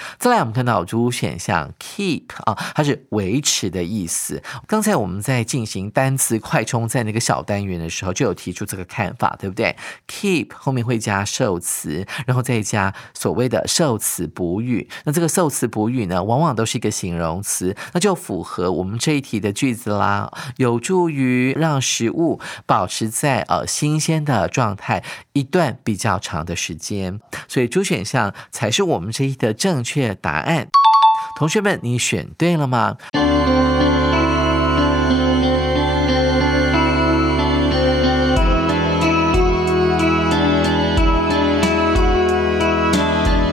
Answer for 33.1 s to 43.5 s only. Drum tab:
HH |--------|--------|xxxxxxxx|xxxxxxxx|
SD |--------|--------|--------|--o---o-|
BD |--------|--------|o--o----|o--o---o|